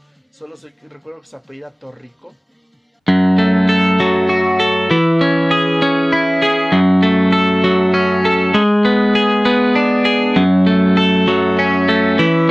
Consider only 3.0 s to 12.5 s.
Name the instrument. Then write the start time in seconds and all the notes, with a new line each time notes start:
clean electric guitar
3.08 F#2
3.38 A3
3.69 A4
4.00 F#3
4.29 F#4
4.60 A4
4.91 E3
5.21 C#4
5.51 G#4
5.82 C#4
6.13 E4
6.42 G#4
6.72 F#2
7.03 A3
7.33 A4
7.64 F#3
7.94 C#4
8.25 A4
8.54 G#3
8.85 B3
9.15 G#4
9.45 B3
9.76 D4
10.05 G#4
10.36 F#2
10.67 A3
10.97 A4
11.28 F#3
11.59 C#4
11.89 A3
12.19 E3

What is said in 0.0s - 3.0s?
solo recuerdo que se apellida Torrico.